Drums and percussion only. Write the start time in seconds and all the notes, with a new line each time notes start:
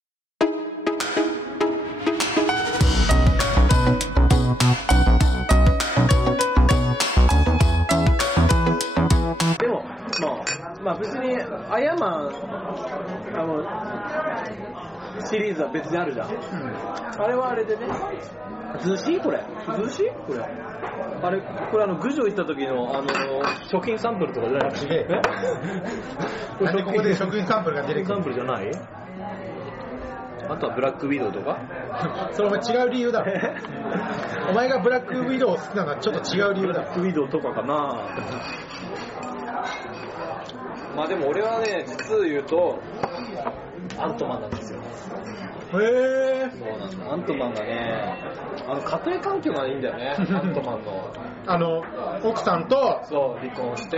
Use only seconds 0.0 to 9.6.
1.01 clap
2.21 clap
2.81 kick, closed hi-hat, crash, tambourine
3.11 closed hi-hat
3.27 kick
3.41 clap, closed hi-hat, tambourine
3.71 kick, closed hi-hat, tambourine
4.01 closed hi-hat
4.30 kick, closed hi-hat, tambourine
4.60 clap, closed hi-hat, tambourine
4.90 closed hi-hat, tambourine
5.20 kick, closed hi-hat, tambourine
5.51 closed hi-hat
5.67 kick
5.80 clap, closed hi-hat, tambourine
6.10 kick, closed hi-hat, tambourine
6.41 closed hi-hat
6.70 kick, closed hi-hat, tambourine
7.00 clap, closed hi-hat, tambourine
7.30 closed hi-hat, tambourine
7.61 kick, closed hi-hat, tambourine
7.90 closed hi-hat, tambourine
8.07 kick
8.20 clap, closed hi-hat, tambourine
8.51 kick, closed hi-hat, tambourine
8.81 closed hi-hat, tambourine
9.10 kick, closed hi-hat, tambourine
9.40 clap, closed hi-hat, tambourine